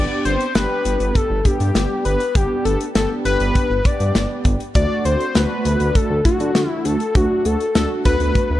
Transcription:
0.00 0.45 B3 medium
0.00 0.45 D4 medium
0.00 0.45 G4 medium
0.00 0.23 D5 loud
0.25 0.36 G1 medium
0.25 0.53 C5 loud
0.25 closed hi-hat medium
0.41 closed hi-hat soft
0.55 0.66 G1 loud
0.55 1.30 B3 medium
0.55 1.30 D4 medium
0.55 1.30 G4 medium
0.55 1.17 B4 loud
0.55 snare loud
0.55 closed hi-hat medium
0.85 0.96 G1 medium
0.85 closed hi-hat medium
1.00 1.11 G1 loud
1.00 closed hi-hat soft
1.15 1.47 A4 loud
1.15 kick medium
1.15 closed hi-hat medium
1.30 1.41 G1 loud
1.45 2.20 B3 medium
1.45 2.20 D4 medium
1.45 2.20 G4 medium
1.45 2.05 G4 loud
1.45 kick medium
1.45 closed hi-hat medium
1.60 1.71 G2 loud
1.60 closed hi-hat medium
1.75 1.86 G1 loud
1.75 snare loud
1.75 closed hi-hat medium
2.05 2.16 G1 loud
2.05 2.37 B4 loud
2.05 closed hi-hat medium
2.20 closed hi-hat soft
2.35 2.46 G1 loud
2.35 2.85 B3 medium
2.35 2.85 D4 medium
2.35 2.65 G4 medium
2.35 2.85 G4 medium
2.35 kick loud
2.35 closed hi-hat medium
2.65 2.76 G1 loud
2.65 2.79 A4 medium
2.65 closed hi-hat medium
2.81 closed hi-hat soft
2.95 3.06 G1 loud
2.95 3.70 B3 medium
2.95 3.70 D4 medium
2.95 3.70 G4 medium
2.95 3.09 A4 medium
2.95 snare loud
2.95 closed hi-hat medium
3.25 3.36 G1 loud
3.25 3.87 B4 loud
3.25 closed hi-hat medium
3.40 3.51 G1 loud
3.40 closed hi-hat soft
3.55 kick medium
3.55 closed hi-hat medium
3.70 3.81 G1 medium
3.85 4.60 B3 medium
3.85 4.60 D4 medium
3.85 4.60 G4 medium
3.85 4.45 D5 loud
3.85 kick medium
3.85 closed hi-hat medium
4.00 4.11 G2 medium
4.00 closed hi-hat medium
4.15 4.26 G1 loud
4.15 snare loud
4.15 closed hi-hat medium
4.45 4.56 G1 loud
4.45 kick medium
4.45 closed hi-hat medium
4.60 closed hi-hat soft
4.75 4.86 D2 loud
4.75 5.25 A3 medium
4.75 5.25 D4 medium
4.75 5.25 F#4 medium
4.75 5.03 D5 loud
4.75 kick loud
4.75 closed hi-hat medium
5.05 5.16 D2 medium
5.05 5.37 C5 loud
5.05 closed hi-hat medium
5.20 closed hi-hat soft
5.35 5.46 D2 loud
5.35 6.10 A3 medium
5.35 6.10 D4 medium
5.35 6.10 F#4 medium
5.35 5.97 B4 loud
5.35 snare loud
5.35 closed hi-hat medium
5.65 5.76 D2 loud
5.65 closed hi-hat medium
5.80 5.91 D2 medium
5.80 closed hi-hat medium
5.95 6.25 A4 loud
5.95 kick medium
5.95 closed hi-hat medium
6.10 6.21 D2 loud
6.25 7.00 A3 medium
6.25 7.00 D4 medium
6.25 6.68 F#4 loud
6.25 7.00 F#4 medium
6.25 kick medium
6.25 closed hi-hat medium
6.40 6.51 D3 loud
6.40 closed hi-hat medium
6.55 6.66 D2 loud
6.55 snare loud
6.55 closed hi-hat medium
6.68 6.87 E4 loud
6.85 6.96 D2 medium
6.85 7.17 A4 medium
6.85 closed hi-hat medium
7.00 closed hi-hat soft
7.15 7.26 D2 loud
7.15 7.65 A3 medium
7.15 7.65 D4 medium
7.15 7.65 F#4 medium
7.15 7.47 F#4 medium
7.15 kick loud
7.15 closed hi-hat medium
7.45 7.56 D2 loud
7.45 7.75 A4 medium
7.45 closed hi-hat medium
7.60 closed hi-hat soft
7.75 7.86 D2 loud
7.75 8.50 A3 medium
7.75 8.50 D4 medium
7.75 8.50 F#4 medium
7.75 7.89 A4 medium
7.75 snare loud
7.75 closed hi-hat medium
8.05 8.16 D2 loud
8.05 8.59 B4 loud
8.05 kick medium
8.05 closed hi-hat medium
8.20 8.31 D2 loud
8.20 closed hi-hat soft
8.35 kick medium
8.35 closed hi-hat medium
8.50 8.59 D2 loud

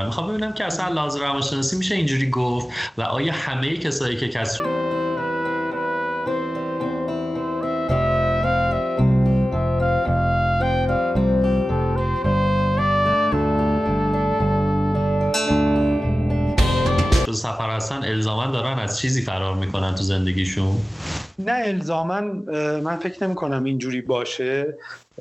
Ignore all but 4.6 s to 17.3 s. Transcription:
4.60 5.70 E2 soft
4.60 5.16 E3 medium
4.60 6.55 G3 soft
4.60 4.91 G4 medium
4.64 5.45 C4 medium
4.64 5.19 C5 medium
4.91 7.07 E4 soft
5.17 5.69 E3 medium
5.17 5.72 B4 medium
5.45 6.26 C4 soft
5.72 6.79 E2 medium
5.72 6.28 B4 medium
6.26 7.34 E3 soft
6.26 6.80 C4 medium
6.26 7.09 C5 medium
6.55 7.89 G3 soft
6.80 7.88 E2 medium
6.80 7.62 C4 soft
7.08 7.90 E4 soft
7.34 7.86 E3 soft
7.34 7.63 C5 medium
7.62 7.90 C4 soft
7.62 7.89 E5 medium
7.88 8.77 F1 medium
7.88 10.03 F2 medium
7.88 8.42 F3 medium
7.88 8.71 G3 soft
7.88 8.43 C4 soft
7.88 9.25 G4 medium
7.88 8.46 E5 medium
8.43 9.51 F3 soft
8.43 8.98 C4 soft
8.43 8.74 F5 medium
8.71 10.88 G3 soft
8.71 8.99 E5 medium
8.97 9.42 C2 medium
8.97 9.52 C3 medium
8.97 9.79 C4 medium
9.26 10.08 G4 soft
9.52 9.96 F1 medium
9.52 10.04 F3 medium
9.52 9.78 E5 medium
9.80 10.04 C4 soft
9.80 10.06 F5 medium
10.05 10.94 F1 medium
10.05 12.20 F2 medium
10.05 10.64 F5 medium
10.60 11.68 F3 soft
10.60 11.15 C4 soft
10.60 10.88 G5 medium
10.88 13.05 G3 medium
10.88 11.13 F5 medium
11.15 11.59 C2 medium
11.15 11.70 C3 soft
11.15 11.96 C4 medium
11.44 13.08 G4 soft
11.69 12.13 F1 medium
11.69 12.20 F3 soft
11.69 11.98 A4 medium
11.96 12.21 C4 soft
11.96 12.23 C5 medium
12.24 13.11 G1 medium
12.24 13.31 G2 medium
12.24 12.80 C5 medium
12.77 13.84 D3 medium
12.77 13.32 D4 soft
12.77 13.35 D5 medium
13.05 14.43 A3 soft
13.31 13.76 D2 medium
13.31 14.37 G2 medium
13.31 14.12 D4 soft
13.31 16.04 A4 medium
13.59 15.37 G4 soft
13.85 14.30 G1 medium
13.85 14.93 D3 medium
14.13 14.38 D4 soft
14.40 15.28 G1 medium
14.40 15.46 G2 medium
14.94 16.01 D3 medium
14.94 15.46 D4 soft
15.21 15.34 G3 soft
15.34 16.57 A3 soft
15.47 15.94 D2 medium
15.47 16.53 G2 medium
15.47 16.29 D4 soft
15.76 16.54 G4 medium
16.02 16.48 E1 medium
16.02 16.57 D3 soft
16.30 16.54 D4 soft
16.57 17.02 F1 medium
16.57 17.25 F2 medium
16.57 16.71 F3 medium
16.57 17.25 G3 soft
16.57 16.72 G3 medium
16.57 16.84 C4 medium
16.57 16.72 C4 medium
16.57 16.72 F4 medium
16.57 17.25 G4 medium
16.57 16.70 A4 medium
16.57 16.89 C5 medium
16.57 kick medium
16.57 floor tom medium
16.57 crash medium
16.71 17.00 C4 soft
16.71 16.99 F4 soft
16.71 16.98 A4 soft
16.85 17.25 C4 medium
16.85 17.25 D5 medium
16.85 floor tom medium
16.98 17.13 C4 soft
16.98 17.13 F4 soft
16.98 17.12 A4 soft
16.98 floor tom medium
17.11 17.25 F1 medium
17.11 17.25 F3 medium
17.11 17.25 G3 medium
17.11 17.25 C4 medium
17.11 17.25 F4 medium
17.11 kick medium
17.11 snare medium
17.15 17.25 A4 medium

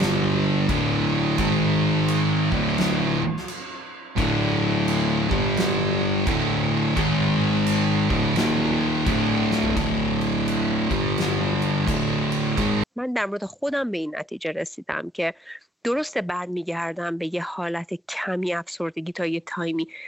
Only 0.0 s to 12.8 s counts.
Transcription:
0.00 0.65 G1 loud
0.00 0.68 G2 loud
0.00 0.69 D3 loud
0.00 0.69 G3 loud
0.00 snare loud
0.00 crash medium
0.69 1.35 D1 medium
0.69 1.38 D2 medium
0.69 1.38 A2 medium
0.69 1.38 D3 loud
0.69 kick loud
0.69 crash medium
1.38 2.14 G#1 loud
1.38 2.50 G#2 medium
1.38 2.51 D#3 loud
1.38 2.51 G#3 loud
1.38 kick loud
1.38 crash medium
2.08 crash medium
2.52 3.17 D1 loud
2.52 3.20 D2 loud
2.52 3.20 A2 loud
2.52 3.21 D3 medium
2.52 kick medium
2.78 snare loud
2.78 crash medium
3.37 snare soft
3.48 crash medium
4.17 5.27 D1 loud
4.17 5.29 D2 loud
4.17 5.29 A2 medium
4.17 5.29 D3 loud
4.17 kick loud
4.17 crash medium
4.88 crash medium
5.30 6.23 G1 loud
5.30 6.26 G2 medium
5.30 6.26 D3 loud
5.30 6.26 G3 loud
5.30 kick loud
5.57 snare loud
5.57 crash medium
6.26 6.93 D1 medium
6.26 6.96 D2 medium
6.26 6.97 A2 medium
6.26 6.97 D3 medium
6.26 kick loud
6.26 crash medium
6.96 8.06 G#1 loud
6.96 8.09 G#2 loud
6.96 8.09 D#3 loud
6.96 8.09 G#3 loud
6.96 kick loud
6.96 crash medium
7.67 crash medium
8.10 8.35 D1 loud
8.10 8.35 D2 medium
8.10 8.36 A2 medium
8.10 8.36 D3 loud
8.10 kick loud
8.36 8.83 D#1 loud
8.36 9.05 D#2 medium
8.36 9.06 A#2 loud
8.36 9.06 D#3 loud
8.36 snare loud
8.36 crash medium
9.06 9.73 D1 medium
9.06 9.75 D2 medium
9.06 9.76 A2 medium
9.06 9.76 D3 loud
9.06 kick loud
9.06 crash medium
9.51 snare medium
9.63 floor tom medium
9.76 10.86 D1 loud
9.76 10.89 D2 medium
9.76 10.90 A2 medium
9.76 10.90 D3 loud
9.76 kick loud
9.76 crash medium
10.21 crash soft
10.48 crash medium
10.90 11.83 G1 loud
10.90 11.86 G2 medium
10.90 11.86 D3 medium
10.90 11.87 G3 loud
10.90 kick loud
10.90 crash soft
11.18 snare loud
11.18 crash medium
11.62 crash soft
11.87 12.54 D1 medium
11.87 12.56 D2 medium
11.87 12.57 A2 medium
11.87 12.57 D3 medium
11.87 kick loud
11.87 crash medium
12.32 crash medium
12.57 12.84 G#1 loud
12.57 12.84 G#2 medium
12.57 12.84 D#3 loud
12.57 12.84 G#3 loud
12.57 kick loud
12.57 crash medium

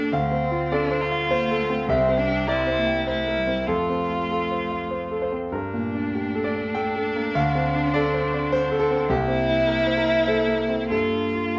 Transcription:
0.00 0.16 G2 soft
0.00 0.14 A#3 medium
0.00 0.14 D4 medium
0.00 0.16 D4 soft
0.00 0.16 G4 soft
0.00 0.16 A4 soft
0.00 0.16 A#4 medium
0.00 0.17 D5 medium
0.00 0.16 G5 medium
0.12 1.85 D2 medium
0.12 0.45 A3 medium
0.12 0.75 C4 medium
0.12 0.68 F5 medium
0.31 0.64 C4 soft
0.44 1.32 C4 medium
0.51 0.83 F4 medium
0.72 1.03 D4 medium
0.72 1.03 A4 medium
0.72 1.27 D5 medium
0.91 1.23 C5 medium
1.01 1.89 F4 medium
1.11 1.43 F5 medium
1.30 1.62 A#3 medium
1.30 1.58 C5 medium
1.51 1.82 A4 medium
1.61 1.91 A3 medium
1.70 1.90 C4 soft
1.89 3.63 C2 medium
1.89 2.48 G3 medium
1.89 2.19 C4 medium
1.89 2.44 E5 medium
2.09 2.40 C4 medium
2.17 2.49 D4 medium
2.28 2.60 G4 medium
2.47 2.79 C4 medium
2.47 3.05 E4 medium
2.47 2.79 A#4 medium
2.47 3.03 D5 medium
2.67 2.99 C5 soft
2.77 3.05 A#3 medium
2.87 3.19 G5 soft
3.06 3.38 A3 medium
3.06 3.68 E4 medium
3.06 3.39 C5 soft
3.27 3.60 A#4 soft
3.36 3.68 G3 medium
3.47 3.68 C4 soft
3.66 5.49 F2 soft
3.66 5.32 A3 medium
3.66 5.32 F4 medium
3.66 4.30 A4 medium
3.90 4.22 C4 soft
4.11 4.43 F4 soft
4.31 4.63 A4 soft
4.51 4.83 C5 soft
4.71 5.04 F5 soft
4.91 5.20 C5 soft
5.11 5.44 A4 soft
5.22 5.51 C5 medium
5.32 5.53 C4 soft
5.52 7.31 G2 medium
5.52 7.36 A3 medium
5.52 9.10 D4 medium
5.52 6.40 A#4 medium
5.74 6.06 A#2 soft
5.95 6.27 D4 soft
6.15 6.47 G4 soft
6.35 6.67 A4 soft
6.44 6.54 D5 medium
6.56 6.87 D5 soft
6.75 6.94 A4 medium
6.75 7.31 G5 medium
6.96 7.27 A4 soft
7.16 7.35 A#3 soft
7.34 9.06 D2 medium
7.34 9.11 C4 medium
7.34 7.91 F5 medium
7.55 7.87 C4 medium
7.76 8.07 D4 medium
7.94 8.26 A4 medium
7.94 8.32 D5 medium
8.14 8.45 C5 medium
8.34 8.64 D5 medium
8.52 8.79 C5 medium
8.72 8.78 A4 medium
8.79 9.07 A4 medium
8.91 9.10 C4 medium
9.09 10.88 C2 medium
9.09 11.59 A#3 medium
9.09 10.91 E4 medium
9.09 9.94 G4 medium
9.28 9.60 C4 medium
9.49 9.80 E4 medium
9.67 9.96 A#4 medium
9.87 10.20 C5 medium
9.97 10.26 A#4 medium
10.07 10.40 E5 medium
10.27 10.88 A4 medium
10.27 10.61 C5 soft
10.47 10.82 A#3 soft
10.69 10.91 C4 soft
10.90 11.59 G2 soft
10.90 11.59 F4 soft
10.90 11.52 A4 medium
11.12 11.47 D4 soft
11.34 11.59 F4 soft
11.55 11.59 A#4 soft

